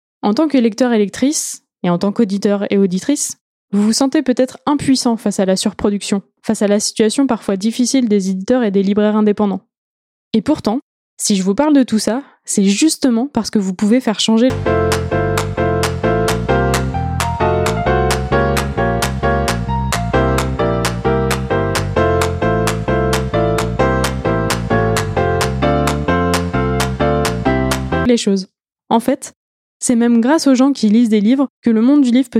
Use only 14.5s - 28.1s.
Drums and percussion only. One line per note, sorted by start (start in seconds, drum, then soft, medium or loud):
14.92 clap medium
15.38 clap loud
15.84 clap medium
16.29 clap medium
16.74 clap medium
17.21 clap medium
17.67 clap medium
18.11 clap medium
18.58 clap medium
19.03 clap loud
19.49 clap medium
19.93 clap medium
20.39 clap medium
20.85 clap medium
21.31 clap medium
21.76 clap medium
22.22 clap medium
22.68 clap medium
23.14 clap medium
23.59 clap medium
24.05 clap medium
24.51 clap loud
24.97 clap medium
25.42 clap medium
25.88 clap medium
26.34 clap medium
26.81 clap medium
27.26 clap medium
27.72 clap medium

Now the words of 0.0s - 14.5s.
En tant que lecteur et lectrice, et en tant qu'auditeur et auditrice, vous vous sentez peut-être impuissant face à la surproduction, face à la situation parfois difficile des éditeurs et des libraires indépendants. Et pourtant, si je vous parle de tout ça, c'est justement parce que vous pouvez faire changer